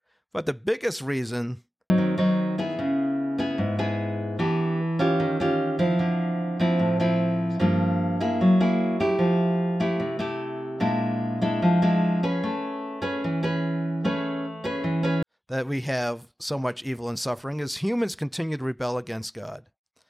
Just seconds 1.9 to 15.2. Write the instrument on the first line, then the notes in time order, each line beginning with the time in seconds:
nylon-string guitar
Already playing: F#3 C4 D#4
1.98 D#3
2.18 F#3 C4 D#4
2.58 B3 E4 G#4
2.79 C#3
3.38 B3 E4 G#4
3.58 G#2
3.79 B3 E4 G#4
4.39 E3 B3 D4 G4
4.99 C#4 F4 G4
5.20 D#3
5.40 C#4 F4 G4
5.79 F3 C4 E4
5.99 D3
6.60 F3 C4 E4
6.79 A2
7.00 F3 C4 E4
7.60 G2 F3 A#3 D4
8.20 A#3 E4 G#4
8.41 F#3
8.60 A#3 E4 G#4
9.00 A3 E4 G4
9.19 F3
9.80 A3 E4 G4
10.00 C3
10.19 A3 E4 G4
10.80 A#2 G#3 D4 E4
11.41 G#3 D4 E4
11.62 F3
11.82 G#3 D4 E4
12.23 C#4 G#4 B4
12.44 A3
13.02 C#4 G#4 B4
13.24 E3
13.43 C#4 G#4 B4
14.04 A3 C#4 G#4 B4
14.64 C#4 G#4 B4
14.84 E3
15.03 C#4 G#4 B4